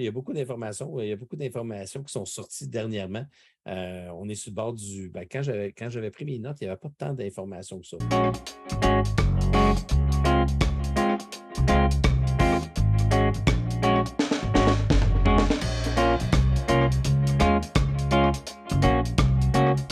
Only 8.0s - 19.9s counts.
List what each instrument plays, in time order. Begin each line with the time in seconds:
Already playing: upright bass A#1
8.11 clean electric guitar G#3 C#4 F#4, closed hi-hat
8.34 muted clean electric guitar stroke, closed hi-hat
8.47 closed hi-hat
8.69 upright bass G#1, closed hi-hat
8.82 upright bass G#1, clean electric guitar G#3 C#4 F#4, closed hi-hat
9.05 closed hi-hat
9.18 upright bass F#1, kick, cross-stick, closed hi-hat
9.41 closed hi-hat
9.53 clean electric guitar G#3 C#4 F#4, open hi-hat
9.77 muted clean electric guitar stroke, closed hi-hat
9.89 upright bass C#2, closed hi-hat
10.12 closed hi-hat
10.24 clean electric guitar G#3 C4 F4, closed hi-hat
10.48 closed hi-hat
10.61 kick, cross-stick, closed hi-hat
10.84 closed hi-hat
10.96 clean electric guitar G#3 C4 F4, closed hi-hat
11.20 muted clean electric guitar stroke, closed hi-hat
11.32 closed hi-hat
11.55 upright bass C2, closed hi-hat
11.68 upright bass C#2, clean electric guitar G#3 C4 F4, closed hi-hat
11.91 closed hi-hat
12.04 upright bass C2, kick, cross-stick, closed hi-hat
12.27 closed hi-hat
12.39 upright bass D#2, clean electric guitar G#3 C4 F4, kick, open hi-hat
12.63 muted clean electric guitar stroke, closed hi-hat
12.76 upright bass G#1, closed hi-hat
12.99 closed hi-hat
13.11 clean electric guitar G#3 C#4 F#4, closed hi-hat
13.34 upright bass G#1, closed hi-hat
13.47 upright bass A#1, kick, cross-stick, closed hi-hat
13.70 closed hi-hat
13.82 clean electric guitar G#3 C#4 F#4, closed hi-hat
14.06 muted clean electric guitar stroke, closed hi-hat
14.19 snare
14.31 snare
14.43 upright bass G#1
14.54 upright bass G#1, clean electric guitar G#3 C#4 F#4, snare
14.67 snare
14.90 upright bass F#1, kick, snare
15.02 mid tom
15.25 clean electric guitar G#3 C#4 F#4, floor tom
15.38 snare
15.50 snare
15.61 upright bass A#1, crash
15.84 closed hi-hat
15.97 clean electric guitar A#3 C#4 F4, closed hi-hat
16.20 upright bass A#1, closed hi-hat
16.32 upright bass C2, kick, cross-stick, closed hi-hat
16.56 closed hi-hat
16.68 upright bass C2, clean electric guitar A#3 C#4 F4, closed hi-hat
16.92 closed hi-hat
17.04 upright bass C#2, closed hi-hat
17.27 closed hi-hat
17.40 upright bass D#2, clean electric guitar G#3 C#4 F4, cross-stick, closed hi-hat
17.63 closed hi-hat
17.75 upright bass C#2, kick, cross-stick, closed hi-hat
17.99 closed hi-hat
18.11 clean electric guitar G#3 C#4 F4, closed hi-hat
18.34 closed hi-hat
18.47 closed hi-hat
18.70 upright bass F#1, closed hi-hat
18.82 upright bass A#1, clean electric guitar A#3 C#4 F#4, closed hi-hat
19.05 closed hi-hat
19.18 upright bass C2, kick, cross-stick, closed hi-hat
19.42 closed hi-hat
19.54 upright bass C#2, clean electric guitar A#3 C#4 F#4, closed hi-hat
19.77 closed hi-hat